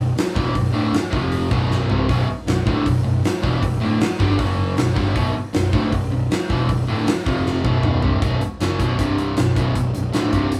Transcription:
Already playing: B0 B1 F#2
0.17 muted overdriven electric guitar stroke, muted picked electric bass stroke, snare, open hi-hat
0.35 E1 E2 B2 E3, kick
0.55 B0 B1 F#2, kick, open hi-hat
0.74 D1 D2 A2 D3
0.93 muted picked electric bass stroke, muted overdriven electric guitar stroke, snare, open hi-hat
1.12 F1 F2 C3 F3, kick
1.32 open hi-hat
1.51 B0 B1 F#2 B2, kick
1.71 snare
1.88 C1 C2 G2 C3, floor tom
2.09 B0 B1 F#2 B2, kick, open hi-hat
2.28 muted overdriven electric guitar stroke, muted picked electric bass stroke
2.46 B0 B1 F#2, snare, open hi-hat
2.66 D1 D2 A2 D3, kick
2.85 B0 B1 F#2, kick, open hi-hat
3.04 B0 B1 F#2
3.24 muted picked electric bass stroke, muted overdriven electric guitar stroke, snare, open hi-hat
3.43 E1 E2 B2 E3, kick
3.62 B0 B1 F#2, kick, open hi-hat
3.80 D1 D2 A2 D3
4.00 muted picked electric bass stroke, muted overdriven electric guitar stroke, snare, open hi-hat
4.20 G1 G2 D3 G3, kick
4.39 F#1 F#2 C#3 F#3, kick, open hi-hat
4.77 B0 B1 F#2, snare, open hi-hat
4.96 G1 G2 D3 G3, kick
5.15 B0 B1 F#2 B2, kick, open hi-hat
5.34 muted overdriven electric guitar stroke, muted picked electric bass stroke
5.54 B0 B1 F#2, snare, open hi-hat
5.73 D1 D2 A2 D3, kick
5.92 B0 B1 F#2, kick, open hi-hat
6.11 B0 B1 F#2
6.31 muted picked electric bass stroke, muted overdriven electric guitar stroke, snare, open hi-hat
6.50 E1 E2 B2 E3, kick
6.69 B0 B1 F#2, kick, open hi-hat
6.87 D1 D2 A2 D3
7.07 muted picked electric bass stroke, muted overdriven electric guitar stroke, snare, open hi-hat
7.26 F1 F2 C3 F3, kick
7.46 snare
7.64 B0 B1 F#2 B2, kick
7.83 mid tom
8.02 C1 C2 G2 C3, floor tom
8.22 B0 B1 F#2 B2, kick, closed hi-hat
8.41 muted overdriven electric guitar stroke, muted picked electric bass stroke, closed hi-hat
8.60 F#1 F#2 C#3 F#3, snare, closed hi-hat
8.79 B0 B1 F#2 B2, kick, closed hi-hat
8.99 C1 C2 G2 C3, kick, closed hi-hat
9.18 closed hi-hat
9.37 B0 B1 F#2, snare, closed hi-hat
9.56 B0 B1 F#2 B2, kick, closed hi-hat
9.75 B0 B1 F#2, kick, closed hi-hat
9.94 B0 B1 F#2, closed hi-hat
10.13 D1 D2 A2 D3, snare, closed hi-hat
10.33 C1 C2 G2 C3, kick, closed hi-hat
10.52 closed hi-hat

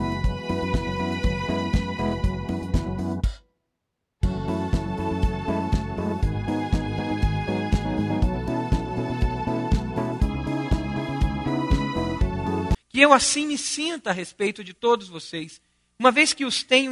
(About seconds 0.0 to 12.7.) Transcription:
Already playing: F#4
0.00 F#1 E3 G#3 B3 E4 B4 B5, open hi-hat
0.12 closed hi-hat
0.24 F#3, kick, closed hi-hat, muted conga
0.49 F#2 B3 E4, open hi-hat, muted conga
0.62 F#2, closed hi-hat
0.74 F#1 B3 E4, kick, snare, closed hi-hat, high conga
0.87 F#1 F#3
0.98 F#2 B3 E4, open hi-hat
1.12 closed hi-hat
1.23 F#1 F#3, kick, closed hi-hat, muted conga, low conga
1.48 F#2 G#3 B3 E4, open hi-hat
1.61 B3 E4, closed hi-hat
1.73 F#2, kick, snare, closed hi-hat, high conga
1.99 F1 G#3 B3 E4, open hi-hat, high conga
2.11 closed hi-hat
2.24 F#1 F#3, kick, closed hi-hat
2.49 F#2 B3 E4, open hi-hat, muted conga
2.62 F#2, closed hi-hat
2.74 F#1 B3 E4, kick, snare, closed hi-hat, high conga
2.86 F#1 F#3
2.98 F#2 B3 E4, open hi-hat
3.12 closed hi-hat
3.24 kick, crash
4.23 F#1 E3 F#3 A3 C#4 F#4 A4 A5, kick, crash, muted conga
4.35 F#1
4.48 F#2 A3 E4, open hi-hat, muted conga
4.73 F#1 A3 E4, kick, snare, closed hi-hat, high conga
4.86 F#3
4.97 F#2 A3 E4, open hi-hat
5.11 F#2
5.22 F#1 F#3, kick, closed hi-hat, muted conga
5.48 F#2 G#3 A3 E4, open hi-hat
5.72 F#1, kick, snare, closed hi-hat, high conga
5.97 F#2 G#3 A3 E4, open hi-hat, high conga
6.22 G#1 G#2 D#3 G#3 B3 G#4 G#5, kick, closed hi-hat
6.35 G#1
6.48 G#2 B3 D#4, open hi-hat, muted conga
6.73 G#1 B3 D#4, kick, snare, closed hi-hat, high conga
6.85 G#2 D#3
6.97 G#2 B3 D#4, open hi-hat
7.10 G#2
7.22 G#1 G#2 D#3, kick, closed hi-hat, muted conga
7.47 G#2 F#3 B3 D#4, open hi-hat
7.72 G#1, kick, snare, closed hi-hat, high conga
7.84 F#3 B3 D#4
7.97 G#2 D#3, open hi-hat, high conga
8.10 F#3 B3 D#4
8.22 B1 B2 E3 F#3 A3 B3 F#4 A4 A5, kick, closed hi-hat, muted conga
8.35 B1
8.47 B2 C#4 E4, open hi-hat, muted conga
8.72 B1 C#4 E4, kick, snare, closed hi-hat, high conga
8.85 B2 F#3
8.96 B2 C#4 E4, open hi-hat
9.10 B2
9.21 B1 B2 F#3, kick, closed hi-hat, muted conga
9.47 B2 A3 C#4 E4, open hi-hat
9.60 C#4 E4
9.71 B1, kick, snare, closed hi-hat, high conga
9.96 B2 A3 C#4 E4, open hi-hat, high conga
10.21 C#2 C#3 G#3 C#4 D#4 E4 G#4 G#5, kick, closed hi-hat
10.34 C#2
10.46 C#3 D#4 E4, open hi-hat, muted conga
10.71 C#2 D#4 E4, kick, snare, closed hi-hat, high conga
10.85 C#3 G#3
10.96 C#3 D#4 E4, open hi-hat
11.09 C#3
11.21 C#2 C#3 G#3, kick, closed hi-hat, muted conga, low conga
11.46 C#3 B3 D#4 E4 B4 B5, open hi-hat
11.59 D#4 E4
11.70 C#3 G#3, kick, snare, closed hi-hat, high conga
11.96 F1 B3 D#4 E4, open hi-hat, high conga
12.09 D#4 E4
12.20 F#1 E3 F#3 A3 F#4 A4 A5, kick, closed hi-hat
12.33 F#1
12.46 F#2 E4 G#4, open hi-hat, muted conga
12.71 F#1 E4 G#4, kick, snare, closed hi-hat, high conga

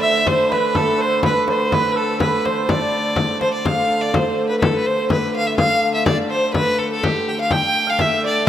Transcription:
Already playing: D3 A3 A4 C5 D5
0.02 E5
0.25 C5, frame drum
0.29 C5
0.45 C5
0.50 B4, frame drum
0.75 A4, frame drum
0.98 C5
1.23 B4, frame drum
1.48 C5 D5, frame drum
1.54 C5
1.71 B4, frame drum
1.92 A4 B4
1.97 A4
2.18 B4, frame drum
2.45 C5, frame drum
2.69 D5, frame drum
3.16 frame drum
3.41 C5, frame drum
3.54 D5
3.65 D3 A3 F5, frame drum
3.90 frame drum
4.01 D5
4.14 C5, frame drum
4.49 B4
4.59 A4 B4, frame drum
4.74 B4
4.86 C5, frame drum
5.10 B4, frame drum
5.36 F5
5.47 E5
5.57 F5, frame drum
5.82 frame drum
5.94 E5
6.06 D5, frame drum
6.30 C5
6.54 B4, frame drum
6.78 A4, frame drum
6.92 A4
7.03 G4, frame drum
7.29 G5
7.39 F5
7.51 D3 A3 G5 A5, frame drum
7.56 G5
7.75 frame drum
7.87 F5
7.99 E5, frame drum
8.24 D5

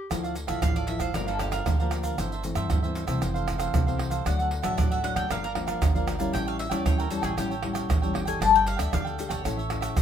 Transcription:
0.10 D2 D3 F3 A3 E4 A4 D5 F5, pandeiro, tamborim, shaker, surdo
0.23 A4 D5 F5, pandeiro, shaker
0.35 muted cavaquinho stroke, pandeiro, shaker
0.47 A1 F3 A3 E4 A4 D5 E5 F5, pandeiro, tamborim, shaker, surdo
0.62 A1 A2 E4 A4 D5 F5, pandeiro, tamborim, shaker, surdo
0.76 A4 D5 F5, pandeiro, shaker
0.87 F3 A3 E4 E5, pandeiro
0.99 G#1 A4 C5 D5 F5, pandeiro, tamborim, shaker, surdo
1.14 G1 G2 F3 A#3 D4 G4 A#4 D5 F5, pandeiro, tamborim, shaker, surdo
1.26 A4 A#4 D5 F5, pandeiro, shaker
1.39 F3 A#3 D4 G4, pandeiro, tamborim, shaker, surdo
1.51 F4 A#4 D5 F5, pandeiro, tamborim, shaker
1.66 D2 D3 G4, pandeiro, tamborim, shaker, surdo
1.79 F3 A#3 D4 A#4 D5 F5, pandeiro, shaker
1.91 G4 A#4 D5 F5, pandeiro, tamborim, shaker
2.03 A#4 D5 F5, pandeiro, shaker, surdo
2.18 G1 G2 E3 A3 C4 E4 A4 C5 E5, pandeiro, tamborim, shaker, surdo
2.32 A4 C5 E5, pandeiro, shaker
2.43 E3 A3 C4, muted cavaquinho stroke, pandeiro, shaker
2.55 G2 A4 C5 E5, pandeiro, tamborim, shaker, surdo
2.70 G2 E4 A4 C5 E5, pandeiro, tamborim, shaker, surdo
2.83 E3 A3 C4 A4 C5 E5, pandeiro, shaker
2.95 pandeiro, shaker
3.07 C2 E3 A3 C4 A4 C5 E5, pandeiro, tamborim, shaker, surdo
3.21 F1 F2 E4 A4 C5 F5, pandeiro, tamborim, shaker, surdo
3.34 A4 C5 F5, pandeiro, shaker
3.48 pandeiro, tamborim, shaker, surdo
3.58 E3 A3 C4 A4 C5 F5, pandeiro, tamborim, shaker
3.74 C2 C3, pandeiro, tamborim, shaker, surdo
3.87 E3 A3 C4 A4 C5 F5, pandeiro, shaker
3.97 E4 A4 C5 F5, pandeiro, tamborim
4.10 A4 C5 F5, pandeiro, shaker, surdo
4.25 D2 D3 F#3 A3 D4 A4 D5 F#5, pandeiro, tamborim, shaker, surdo
4.39 A4 D5 F#5, pandeiro, shaker
4.50 muted cavaquinho stroke, pandeiro
4.62 A1 F#3 A3 D4 A4 D5 E5 F#5, pandeiro, tamborim, shaker, surdo
4.77 A1 A2 D4 A4 D5 F#5, pandeiro, tamborim, shaker, surdo
4.91 A4 D5 E5 F#5, pandeiro, shaker
5.03 F#3 A3 D4 F#5, pandeiro
5.15 D2 A4 D5 F#5 G5, pandeiro, tamborim, shaker, surdo
5.29 G1 G2 F3 A#3 D4 G4 A#4 D5 F5, pandeiro, tamborim, shaker, surdo
5.43 A#4 D5 F5, pandeiro, shaker
5.55 F3 A#3 D4, pandeiro, tamborim, surdo
5.67 A#4 D5 F5, pandeiro, tamborim, shaker
5.82 G#1 D3, pandeiro, tamborim, shaker, surdo
5.95 F3 A#3 D4 A#4 D5 F5, pandeiro, shaker
6.07 G4 A#4 D5 F5, pandeiro, tamborim, shaker
6.19 G3 C#4 E4 A#4 D5 F5, pandeiro, shaker, surdo
6.33 A1 A2 G4 A4 C#5 G5, pandeiro, tamborim, shaker, surdo
6.46 A4 C#5 F5 G5, pandeiro, shaker
6.57 E5, muted cavaquinho stroke, pandeiro
6.70 E2 G3 C#4 E4 A4 C#5 D5 G5, pandeiro, tamborim, shaker, surdo
6.85 E2 E3 G4 A4 C#5 G5, pandeiro, tamborim, shaker, surdo
6.98 A4 A#4 C#5 G5, pandeiro, shaker
7.10 G3 C#4 E4 A4, pandeiro, shaker, surdo
7.22 A1 G#4 A4 C#5 G5, pandeiro, tamborim, shaker, surdo
7.37 A1 A2 G3 C#4 E4 G4 A4 C#5 G5, pandeiro, tamborim, shaker, surdo
7.50 A4 C#5 G5, pandeiro, shaker
7.63 G3 C#4 E4, pandeiro, tamborim, surdo
7.73 A4 C#5 G5, pandeiro, tamborim, shaker
7.88 A1 E3, pandeiro, tamborim, shaker, surdo
8.02 G3 C#4 E4 A4 C#5 G5, pandeiro, shaker
8.13 G1 G4 A4 C#5 G5, pandeiro, tamborim
8.25 D4 G4 A4 C#5 G5 G#5, pandeiro, shaker, surdo
8.39 G1 G3 D4 A4 D5 G5 A5, pandeiro, tamborim, shaker, surdo
8.53 A4 D5 G5, pandeiro, shaker
8.65 F5, muted cavaquinho stroke, pandeiro
8.77 D2 D4 G4 A4 D5 E5 G5, pandeiro, tamborim, shaker, surdo
8.91 D2 D3 D4 A4 D5 F5 G5, pandeiro, tamborim, shaker, surdo
9.04 A4 D5 G5, pandeiro, shaker
9.19 D4 G4 A4, pandeiro, shaker, surdo
9.29 G1 A4 C#5 D5 G5, pandeiro, tamborim, shaker, surdo
9.44 A1 A3 C#4 E4 A4 C#5 E5, pandeiro, tamborim, shaker, surdo
9.57 A4 C#5 E5, pandeiro, shaker
9.70 C#4 E4 A4, pandeiro, tamborim, shaker, surdo
9.81 A4 C#5 E5, pandeiro, tamborim, shaker
9.96 C#2 E3, pandeiro, tamborim, shaker, surdo

